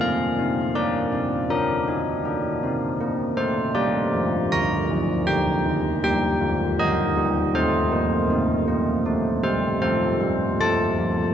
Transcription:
Already playing: A4
0.01 A#3 F5
0.39 C4
0.75 A#3 A#4 D5
1.12 C4
1.50 D4 A#4
1.88 D#4
2.25 D4
2.63 C4
3.01 A#3
3.37 A3 C5
3.75 G3 A#4 D5
4.14 F3
4.52 D3 A#5
4.90 D#3
5.27 D3 G5
5.66 D#3
6.03 G3 G5
6.41 F3
6.79 D#3 A#4 D#5
7.17 G3
7.55 A3 C5
7.92 A#3
8.30 C4
8.68 A#3
9.06 A3
9.43 G3 C5
9.82 F3 A4 C5
10.21 G3
10.61 A3 A5
10.99 F3

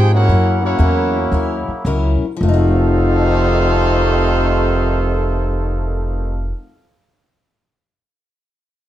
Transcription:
Already playing: G#2 C3 F3 C4 D#4 G#4 C5 G5
0.11 A#3 C#4 E4 F#4 A#4 C#5
0.15 F#5
0.27 F#2 C#3 F#3 A#3 C#4 E4
0.31 A#4
0.62 A#3 C#4 E4 F#4 A#4 C#5 F#5
0.79 E2 F#3 C#4 E4 A#4
1.32 D#2 F#3 C#4 E4 A#4
1.68 muted upright bass stroke
1.85 C#2 F#3 C#4 E4 A#4
2.22 muted upright bass stroke
2.37 F2 C3 D#3 F3 A3
2.41 F1 D#3 A3 D#4 A4 C5 F5
2.49 D#4
2.54 F#4

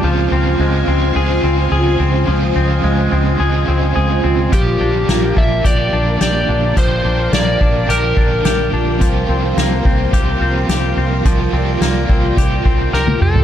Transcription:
0.02 C#2 C#3 F3 G#3 C4 F4 C5 F5 G#5
0.32 C#2 C4
0.58 C#2 C#3 G#3
0.62 C4 F4
0.87 C#2 C4
1.13 C#2 C#3 G#3 G#4
1.19 C4 F4
1.43 C#2 C4
1.72 C#2 G#4
2.00 C#2 C4
2.25 C#2 C#3 F3 G#3 D#5
2.31 C4 F4
2.56 C#2 C4
2.84 C#2 G#3
3.12 C#2 C4
3.38 C#2 C#3 G#3 G#4
3.44 C4 F4
3.68 C#2 C4
3.96 C#2 G#4
4.24 C#2 C4
4.51 A#1 A#2 D3 F3 A#3 D4 G4 A#4 D5 G5, kick, closed hi-hat
4.81 A#1 D4
5.07 A#1 F3 A#3 D4, snare, closed hi-hat
5.13 G4
5.37 A#1 D4 E5, kick
5.62 A#1 A#2 D3 F3 G4 D5, kick, closed hi-hat
5.68 A#3 D4 G4
5.93 A#1 D4
6.21 A#1 G4 D5, snare, closed hi-hat
6.49 A#1 D4
6.76 A#1 A#2 D3 F3 A#3 D4 G4 C5, kick, closed hi-hat
7.03 A#1 A#3 D4 G4
7.08 F3
7.33 A#1 A#3 D5, snare, closed hi-hat
7.61 A#1 D4, kick
7.86 A#1 A#2 D3 G4, closed hi-hat
7.90 F3 A#3 D4 A#4
7.95 G4
8.17 D4, kick
8.45 A#1 G4, snare, closed hi-hat
8.73 A#1 D4
8.98 C2 C3 F3 A#4 C5 G5, kick, closed hi-hat
9.03 A#3 F4 G4
9.29 C2 C4
9.57 C2 A#3, snare, closed hi-hat
9.85 C2 C4, kick
10.11 C2 C3 F3 G4, kick, closed hi-hat
10.15 A#3 F4 G4
10.41 C2 C4
10.69 C2 G4, snare, closed hi-hat
10.97 C2 C4
11.24 C2 C3 F3 A#3 F4 G4 D5, kick, closed hi-hat
11.52 C2 C4 F4 G4
11.57 A#3
11.80 C2 F3 A#3 F4, snare, closed hi-hat
11.85 G4
12.09 C2 C4, kick
12.35 C2 C3 F3 G4, kick, closed hi-hat
12.39 A#3 F4 G4
12.65 C2 C4, kick
12.93 C2 G4 A#4, snare
13.08 high tom
13.21 C2 C4 A4, mid tom
13.36 floor tom

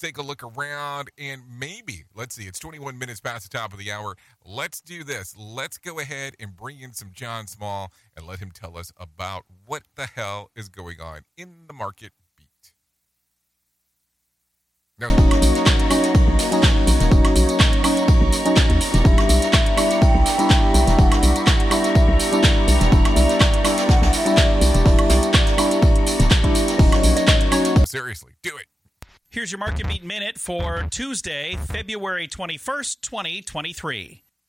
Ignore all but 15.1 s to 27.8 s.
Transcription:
Already playing: A#3 C#4 D#4 F#4 D#5 A#5 C#6
15.17 D#1 F#3 C#4 D#4 C#5, kick, ride, tambourine
15.31 snare, closed hi-hat, high woodblock
15.42 A#1, open hi-hat, ride, tambourine
15.55 snare, closed hi-hat, tambourine
15.66 kick, snare, clap, ride, tambourine, high woodblock
15.80 closed hi-hat
15.90 F#3 C#4 D#4, open hi-hat, ride, tambourine, high woodblock
16.03 snare, closed hi-hat, tambourine
16.14 kick, ride, tambourine
16.28 A#1
16.39 snare, open hi-hat, tambourine
16.51 F#3 C#4 D#4, closed hi-hat, tambourine
16.63 kick, snare, clap, ride, tambourine
16.87 A#1, open hi-hat, ride, tambourine
17.00 D#1, snare, closed hi-hat, tambourine
17.11 D#1 F#3 C#4 D#4, kick, ride, tambourine
17.25 snare, closed hi-hat, high woodblock
17.35 A#1, open hi-hat, ride, tambourine
17.49 closed hi-hat, tambourine
17.60 kick, snare, clap, ride, tambourine, high woodblock
17.73 closed hi-hat
17.83 F#3 C#4 D#4, open hi-hat, ride, tambourine, high woodblock
17.96 closed hi-hat, ride, tambourine
18.08 kick, ride, tambourine
18.21 A#1
18.32 open hi-hat, ride, tambourine
18.45 F#3 C#4 D#4, closed hi-hat, tambourine
18.56 kick, snare, clap, ride, tambourine
18.70 D#2, closed hi-hat, ride
18.81 B3 D4 E4 G4 D5, open hi-hat, ride, tambourine
18.92 E1 G4 B5, snare, closed hi-hat, tambourine
19.04 E1 G3 D4 E4, kick, ride, tambourine
19.18 E5, snare, closed hi-hat, high woodblock
19.28 B1 E5, open hi-hat, ride, tambourine
19.42 snare, closed hi-hat, tambourine
19.53 kick, snare, clap, ride, tambourine, high woodblock
19.66 closed hi-hat
19.77 G3 D4 E4, open hi-hat, ride, tambourine, high woodblock
19.90 snare, closed hi-hat, tambourine
20.02 G5, kick, ride, tambourine
20.15 B1
20.25 snare, open hi-hat, tambourine
20.38 G3 D4 E4, closed hi-hat, tambourine
20.50 kick, snare, clap, ride, tambourine
20.74 B1, open hi-hat, ride, tambourine
20.87 E1, snare, closed hi-hat, tambourine
20.98 E1 G3 D4 E4 F#5, kick, ride, tambourine
21.12 snare, closed hi-hat, high woodblock
21.23 B1, open hi-hat, ride, tambourine
21.36 closed hi-hat, tambourine
21.47 kick, snare, clap, ride, tambourine, high woodblock
21.60 closed hi-hat
21.70 G3 D4 E4 E5, open hi-hat, ride, tambourine, high woodblock
21.84 snare, closed hi-hat, tambourine
21.95 kick, ride, tambourine
22.08 B1
22.20 open hi-hat, ride, tambourine
22.32 G3 D4 E4, closed hi-hat, tambourine
22.43 kick, snare, clap, ride, tambourine
22.57 ride
22.67 B1, open hi-hat, ride, tambourine
22.81 E1, snare, closed hi-hat, tambourine
22.91 E1 G3 D4 E4, kick, ride, tambourine
23.05 snare, closed hi-hat, high woodblock
23.10 E5
23.16 B1 D5 A5, open hi-hat, ride, tambourine
23.29 snare, closed hi-hat, tambourine
23.40 kick, snare, clap, ride, tambourine, high woodblock
23.54 closed hi-hat
23.64 G3 D4 E4, snare, open hi-hat, ride, tambourine, high woodblock
23.78 snare, closed hi-hat, ride, tambourine
23.89 F#5, kick, snare, ride, tambourine
24.02 B1, snare, ride
24.13 E5, snare, open hi-hat, tambourine
24.25 G3 D4 E4, closed hi-hat, tambourine
24.37 D5, kick, snare, clap, ride, tambourine
24.61 B1, open hi-hat, ride, tambourine
24.74 E1, closed hi-hat, tambourine
24.85 E1 G3 D4 E4 D5, kick, snare, open hi-hat, tambourine
24.99 closed hi-hat, high woodblock
25.09 B1, snare, open hi-hat, ride, tambourine
25.23 closed hi-hat, tambourine
25.34 kick, clap, tambourine, high woodblock
25.46 snare, closed hi-hat
25.57 G3 D4 E4, open hi-hat, ride, tambourine, high woodblock
25.71 closed hi-hat, ride, tambourine
25.82 kick, ride, tambourine
25.96 closed hi-hat
26.07 open hi-hat, ride, tambourine
26.20 D1, snare, closed hi-hat, tambourine
26.30 kick, snare, clap, ride, tambourine
26.43 G3 D4 E4, kick, closed hi-hat, ride
26.54 open hi-hat, ride, tambourine
26.68 snare, closed hi-hat, tambourine
26.78 D#1 F#3 A#3 C#4 D#4 F#4 C#5 C#6, kick, ride, tambourine, crash
26.92 snare, closed hi-hat, high woodblock
27.03 A#1 A#5, open hi-hat, ride, tambourine
27.10 F#4
27.16 D#5, snare, closed hi-hat, tambourine
27.23 D#5
27.27 D#5, kick, snare, clap, ride, tambourine, high woodblock
27.41 closed hi-hat
27.51 F#3 C#4 D#4 C#5, open hi-hat, ride, tambourine, high woodblock
27.64 snare, closed hi-hat, tambourine
27.76 kick, ride, tambourine

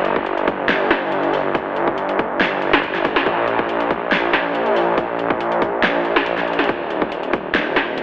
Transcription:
Already playing: G1
0.05 closed hi-hat
0.16 kick
0.26 closed hi-hat
0.38 closed hi-hat
0.48 kick, closed hi-hat
0.69 snare, closed hi-hat
0.91 kick, snare, closed hi-hat
1.12 closed hi-hat
1.23 closed hi-hat
1.33 open hi-hat
1.55 kick, closed hi-hat
1.76 closed hi-hat
1.88 kick
1.98 closed hi-hat
2.09 closed hi-hat
2.19 kick, closed hi-hat
2.41 snare, closed hi-hat
2.62 closed hi-hat
2.73 snare
2.83 kick, closed hi-hat
2.95 snare, closed hi-hat
3.05 kick, open hi-hat
3.16 snare
3.26 A#1, kick, closed hi-hat
3.48 closed hi-hat
3.59 kick
3.69 closed hi-hat
3.80 closed hi-hat
3.91 kick, closed hi-hat
4.12 snare, closed hi-hat
4.33 kick, snare, closed hi-hat
4.55 closed hi-hat
4.66 closed hi-hat
4.76 open hi-hat
4.98 kick, closed hi-hat
5.19 closed hi-hat
5.30 kick
5.41 closed hi-hat
5.52 closed hi-hat
5.62 kick, closed hi-hat
5.83 snare, closed hi-hat
6.05 closed hi-hat
6.16 snare
6.26 closed hi-hat
6.38 snare, closed hi-hat
6.48 closed hi-hat
6.53 closed hi-hat
6.59 snare, closed hi-hat
6.64 closed hi-hat
6.69 D#1, kick, closed hi-hat
6.90 closed hi-hat
7.02 kick
7.12 closed hi-hat
7.23 closed hi-hat
7.33 kick, closed hi-hat
7.55 snare, closed hi-hat
7.76 kick, snare, closed hi-hat
7.98 closed hi-hat

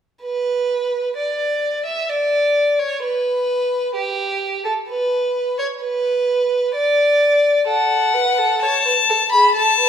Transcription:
0.23 B4
1.17 D5
1.86 E5
2.10 D5
2.79 C#5
3.03 B4
3.95 G4
4.65 A4
4.89 B4
5.59 C#5
5.82 B4
6.75 D5
7.67 A4 F#5
8.14 B4
8.38 A4
8.62 C#5 A5
8.86 B4
9.09 A4
9.32 G#4 B5
9.54 A4 A5
9.79 B4

